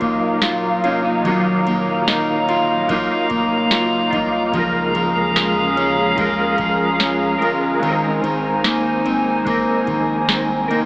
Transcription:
Already playing: F#3 A#3 D#4 F4 F5 A#5
0.01 D#1 A#3, kick, ride
0.42 F4, snare, ride, tambourine
0.83 F1 C#4 D#4 F4, ride
0.88 A#3
1.05 D#4
1.22 D#1 D#3 F#3 F5, ride
1.27 A#3 D#4 F4
1.67 A#3, ride
2.08 D#4, snare, ride, tambourine
2.49 D#1 F4, ride
2.88 F#3 A#3 D#4, kick, ride
2.93 F4
3.30 F1 A#3, kick, ride
3.71 F#1 F4, snare, ride, tambourine
4.10 C2 D#4 F4, kick, ride
4.15 A#3
4.51 C#2 C#3 F3 G#3 C#4 G#4 F5, kick, ride
4.57 F4 A#4
4.95 F3, ride
5.16 D#2
5.36 G#3, snare, ride, tambourine
5.77 C#4, ride
6.16 F3 G#3 F4, kick, ride
6.21 A#4
6.58 C#2 F3, kick, ride
7.00 C#4, snare, ride, tambourine
7.38 G1 G#3 F4 A#4, ride
7.44 G#3
7.79 G#1 D#3 G#3 C4 D#4 G#5, ride
7.84 D#4 C5
7.88 A#4
8.23 D#3, ride
8.64 A#3, snare, ride, tambourine
9.05 G#1 C4, ride
9.45 G#3 A#3 C4 D#4, kick, ride
9.50 A#4
9.87 A#1 D#3, kick, ride
10.29 C2 C4, snare, ride, tambourine
10.68 F1 A#3 D#4 A#4, ride
10.73 C4

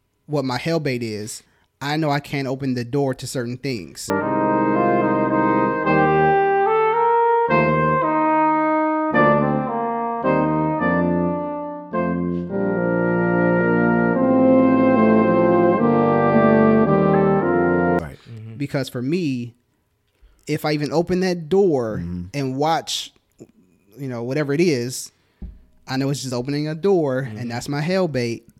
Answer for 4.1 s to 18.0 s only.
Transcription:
Already playing: D4
4.21 C2 D#3 G#3 D#4 C5
4.76 F4
5.02 D#4
5.30 D#3 G#3 D#4 C5
5.85 D#2 D#3 G3 G4 C5
6.66 A4
6.93 A#4
7.49 D#2 F3 A3 C5
8.03 D#4
9.13 D2 F3 A#3 D4 D5
9.40 C4
9.68 A#3
10.23 D#2 G3 C4 D#4 C5
10.79 F2 F3 A#3 D4 D5
11.93 F2 F3 A3 C5
12.49 A#1 F3 G3 D4 A#4
12.78 F3
13.61 A#3
14.15 A1 C4 C5
14.98 A3
15.25 F3
15.79 G1 D3 A#3 D4 G4
16.32 A3
16.86 D#2 D#3 G3 C4 G4
17.14 A4
17.42 F2 D3 F3 F4 A#4

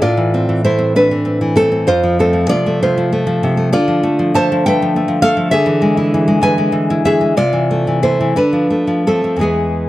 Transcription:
0.02 A2 F4 D5
0.17 E3
0.34 C4
0.49 E3
0.65 A3 E4 C5
0.78 C4
0.96 A3 D4 B4
1.11 E3
1.25 C4
1.41 E3
1.56 A3 C4 A4
1.72 C4
1.87 F2 F4 C5
2.03 F3
2.19 A3 C4 A4
2.33 F3
2.49 C3 F4 D5
2.66 A3
2.83 C3 F4 C5
2.97 F3
3.12 A3
3.27 F3
3.43 C3
3.57 A3
3.73 D3 F4 D5
3.88 F3
4.03 A3
4.19 F3
4.34 A3 C5 A5
4.52 F3
4.66 A3 B4 G5
4.82 F3
4.96 A3
5.08 F3
5.22 A3 A4 F5
5.37 F3
5.51 D3 G#4 E5
5.66 E3
5.82 G#3
5.97 E4
6.14 E3
6.28 G#3
6.41 E3 B4 G#5
6.58 G#3
6.72 E3
6.90 E4
7.05 E3 G#4 E5
7.21 G#3
7.37 C3 F4 D5
7.53 E3
7.71 A3
7.87 E3
8.03 A3 E4 C5
8.21 E3
8.36 D3 D4 B4
8.53 F3
8.70 A3
8.87 F3
9.07 A3 C4 A4
9.24 F3
9.36 E2 E3 G#3
9.41 B3 G#4

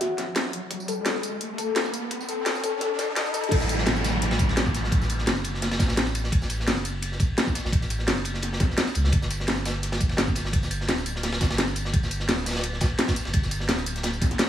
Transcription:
Already playing: riser
0.01 F#4, snare, closed hi-hat
0.18 kick, snare, closed hi-hat
0.36 snare, closed hi-hat
0.53 closed hi-hat
0.71 kick, closed hi-hat
0.80 tambourine
0.88 A4, kick, closed hi-hat, tambourine
1.06 snare, closed hi-hat
1.23 closed hi-hat, tambourine
1.41 closed hi-hat
1.58 A4, kick, closed hi-hat, tambourine
1.76 snare, closed hi-hat
1.85 snare, tambourine
1.94 closed hi-hat, tambourine
2.11 kick, closed hi-hat
2.21 tambourine
2.29 A4, closed hi-hat, tambourine
2.46 snare, closed hi-hat
2.55 tambourine
2.64 A4, kick, closed hi-hat, tambourine
2.81 A4, snare, closed hi-hat
2.99 A4, kick, snare, closed hi-hat, tambourine
3.16 A4, snare, closed hi-hat
3.26 tambourine
3.34 A4, closed hi-hat, tambourine
3.44 closed hi-hat
3.51 A1, kick, closed hi-hat, crash, ride, downlifter
3.61 snare, tambourine
3.69 closed hi-hat, ride, tambourine
3.78 snare
3.86 snare, closed hi-hat, ride
3.96 tambourine
4.04 snare, closed hi-hat, ride, tambourine
4.22 snare, closed hi-hat, ride
4.31 snare, ride
4.39 kick, closed hi-hat, tambourine
4.49 snare, ride
4.57 snare, closed hi-hat, ride
4.66 kick, snare, tambourine
4.74 snare, closed hi-hat, ride, tambourine
4.84 snare
4.92 kick, closed hi-hat, ride
5.02 snare, tambourine
5.10 closed hi-hat, ride, tambourine
5.19 snare
5.27 F#1, snare, closed hi-hat, ride
5.37 ride, tambourine
5.44 closed hi-hat, ride, tambourine
5.54 snare
5.62 snare, closed hi-hat, ride
5.71 snare, ride
5.79 A1, kick, snare, closed hi-hat, ride, tambourine
5.88 snare, ride
5.97 snare, closed hi-hat, ride
6.06 ride, tambourine
6.15 closed hi-hat, ride, tambourine
6.24 snare
6.32 kick, closed hi-hat, ride
6.42 snare, tambourine
6.50 closed hi-hat, ride, tambourine
6.60 snare
6.67 F#1, snare, closed hi-hat, ride
6.77 tambourine
6.85 closed hi-hat, ride, tambourine
7.02 closed hi-hat, ride
7.12 snare
7.19 kick, closed hi-hat, ride, tambourine
7.38 snare, closed hi-hat, ride
7.47 kick, snare, tambourine
7.55 snare, closed hi-hat, ride, tambourine
7.64 A1, snare
7.72 kick, closed hi-hat, ride
7.81 snare, tambourine
7.90 closed hi-hat, ride, tambourine
7.99 snare
8.07 F#1, snare, closed hi-hat, ride
8.17 ride, tambourine
8.25 closed hi-hat, ride, tambourine
8.34 snare
8.42 snare, closed hi-hat, ride
8.53 snare
8.60 kick, snare, closed hi-hat, ride, tambourine
8.70 snare
8.78 snare, closed hi-hat, ride
8.87 ride, tambourine
8.95 C#2, closed hi-hat, ride, tambourine
9.04 snare
9.12 G1, kick, closed hi-hat, ride
9.22 snare, tambourine
9.30 closed hi-hat, ride, tambourine
9.40 snare
9.47 snare, closed hi-hat, ride
9.57 tambourine
9.65 snare, closed hi-hat, ride, tambourine
9.82 snare, closed hi-hat, ride
9.92 snare, ride
10.00 kick, closed hi-hat, tambourine
10.09 snare, ride
10.17 snare, closed hi-hat, ride
10.27 kick, snare, tambourine
10.35 snare, closed hi-hat, ride, tambourine
10.45 snare
10.53 kick, closed hi-hat, ride
10.63 snare, tambourine
10.71 closed hi-hat, ride, tambourine
10.81 snare
10.88 D1, snare, closed hi-hat, ride
10.98 ride, tambourine
11.06 closed hi-hat, ride, tambourine
11.16 snare
11.23 snare, closed hi-hat, ride
11.32 snare, ride
11.41 G1, kick, snare, closed hi-hat, ride, tambourine
11.50 snare, ride
11.58 snare, closed hi-hat, ride
11.68 ride, tambourine
11.76 closed hi-hat, ride, tambourine
11.85 snare
11.93 kick, closed hi-hat, ride
12.03 snare, tambourine
12.11 closed hi-hat, ride, tambourine
12.20 snare
12.28 D1, snare, closed hi-hat, ride
12.38 tambourine
12.46 snare, closed hi-hat, ride, tambourine
12.51 snare, ride
12.55 snare, ride
12.59 snare, ride
12.63 closed hi-hat, ride
12.73 snare
12.81 kick, snare, closed hi-hat, ride, tambourine
12.98 snare, closed hi-hat, ride
13.08 kick, snare, ride, tambourine
13.16 closed hi-hat, tambourine
13.25 G1, snare, ride
13.33 kick, closed hi-hat, ride
13.43 snare, tambourine
13.51 closed hi-hat, ride, tambourine
13.60 snare
13.69 D1, snare, closed hi-hat, ride
13.78 ride, tambourine
13.86 closed hi-hat, ride, tambourine
13.96 snare, closed hi-hat
14.03 snare, closed hi-hat, ride
14.13 tambourine
14.21 kick, snare, closed hi-hat, ride, tambourine
14.31 snare, closed hi-hat
14.39 snare, closed hi-hat, ride

